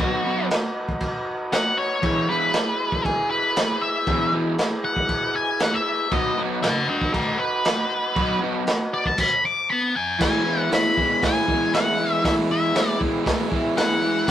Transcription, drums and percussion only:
0.00 kick loud
0.51 snare loud
0.51 crash medium
0.89 kick medium
1.00 kick medium
1.00 crash medium
1.52 snare loud
1.52 crash medium
2.03 kick loud
2.03 crash medium
2.53 snare loud
2.53 crash medium
2.92 kick medium
3.05 kick medium
3.05 crash medium
3.56 snare loud
3.56 crash medium
4.07 kick loud
4.07 crash medium
4.58 snare loud
4.58 crash medium
4.96 kick medium
5.09 kick medium
5.09 crash medium
5.60 snare loud
5.60 crash medium
6.12 kick loud
6.12 crash medium
6.63 snare loud
6.63 crash medium
7.01 kick medium
7.14 kick medium
7.14 crash medium
7.65 snare loud
7.65 crash medium
8.16 kick loud
8.16 crash medium
8.67 snare loud
8.67 crash medium
9.06 kick medium
9.18 kick loud
9.18 crash loud
10.20 kick loud
10.20 snare loud
10.20 crash loud
10.72 snare loud
10.72 open hi-hat medium
10.97 kick medium
11.22 kick loud
11.22 snare loud
11.22 open hi-hat medium
11.48 kick medium
11.74 snare loud
11.74 open hi-hat medium
12.24 kick loud
12.24 snare loud
12.24 open hi-hat medium
12.75 snare loud
12.75 open hi-hat medium
13.01 kick medium
13.26 kick loud
13.26 snare loud
13.26 open hi-hat medium
13.52 kick medium
13.77 snare loud
13.77 open hi-hat medium

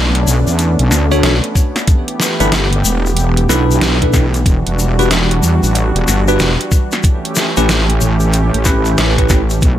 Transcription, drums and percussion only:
0.15 closed hi-hat medium
0.27 shaker loud
0.47 shaker medium
0.59 closed hi-hat medium
0.59 shaker soft
0.79 closed hi-hat medium
0.91 snare soft
0.91 shaker loud
1.12 shaker medium
1.23 snare loud
1.23 closed hi-hat medium
1.23 shaker soft
1.44 closed hi-hat medium
1.55 kick loud
1.55 shaker medium
1.76 snare medium
1.76 closed hi-hat soft
1.76 shaker medium
1.87 kick loud
1.87 closed hi-hat medium
1.87 shaker soft
2.08 closed hi-hat medium
2.20 snare medium
2.20 shaker loud
2.40 closed hi-hat soft
2.40 shaker medium
2.52 snare loud
2.52 closed hi-hat medium
2.52 shaker soft
2.73 closed hi-hat medium
2.85 shaker loud
3.06 shaker soft
3.17 closed hi-hat medium
3.17 shaker soft
3.37 closed hi-hat medium
3.49 snare soft
3.49 shaker loud
3.71 shaker medium
3.81 snare loud
3.81 closed hi-hat medium
3.81 shaker soft
4.02 kick medium
4.02 closed hi-hat medium
4.13 kick loud
4.13 snare medium
4.13 shaker loud
4.34 closed hi-hat soft
4.34 shaker medium
4.46 kick loud
4.46 closed hi-hat medium
4.46 shaker soft
4.67 closed hi-hat medium
4.79 shaker medium
4.99 closed hi-hat soft
4.99 shaker medium
5.11 snare loud
5.11 closed hi-hat medium
5.11 shaker soft
5.31 closed hi-hat medium
5.43 shaker medium
5.63 shaker medium
5.75 closed hi-hat medium
5.75 shaker soft
5.96 closed hi-hat medium
6.08 snare soft
6.08 shaker loud
6.28 shaker medium
6.39 snare loud
6.39 closed hi-hat medium
6.39 shaker soft
6.61 closed hi-hat medium
6.72 kick loud
6.72 shaker loud
6.92 snare soft
6.92 closed hi-hat soft
6.92 shaker medium
7.03 kick loud
7.03 closed hi-hat medium
7.03 shaker soft
7.25 closed hi-hat medium
7.35 snare medium
7.35 shaker loud
7.57 closed hi-hat soft
7.57 shaker medium
7.69 snare loud
7.69 closed hi-hat medium
7.69 shaker soft
7.90 closed hi-hat medium
8.01 shaker medium
8.20 shaker medium
8.33 closed hi-hat medium
8.33 shaker soft
8.54 closed hi-hat medium
8.65 kick medium
8.65 snare soft
8.65 shaker medium
8.85 shaker medium
8.98 snare loud
8.98 closed hi-hat medium
8.98 shaker soft
9.18 kick medium
9.18 closed hi-hat medium
9.29 kick loud
9.29 snare medium
9.29 shaker medium
9.50 closed hi-hat soft
9.50 shaker medium
9.61 kick loud
9.61 closed hi-hat medium
9.61 shaker soft

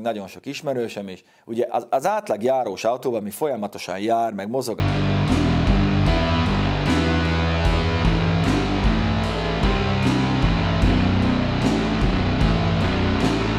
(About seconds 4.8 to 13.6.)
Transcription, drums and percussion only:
4.88 crash medium
5.28 snare loud
5.28 crash medium
5.67 kick loud
5.67 crash medium
6.06 kick loud
6.06 crash medium
6.46 crash medium
6.86 snare loud
6.86 crash medium
7.25 crash medium
7.65 kick loud
7.65 crash loud
8.05 kick loud
8.05 crash medium
8.44 snare loud
8.44 crash medium
8.84 kick loud
8.84 crash medium
9.23 crash medium
9.63 kick loud
9.63 crash medium
10.02 snare loud
10.02 crash medium
10.42 kick loud
10.42 crash medium
10.82 kick loud
10.82 crash medium
11.22 crash medium
11.62 snare loud
11.62 crash medium
12.01 kick loud
12.01 crash medium
12.41 kick loud
12.41 crash medium
12.80 crash medium
13.20 snare loud
13.20 crash medium

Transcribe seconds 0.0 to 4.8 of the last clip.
nagyon sok ismerősem is. Ugye az, az átlag járós autóban, ami folyamatosan jár, meg mozog,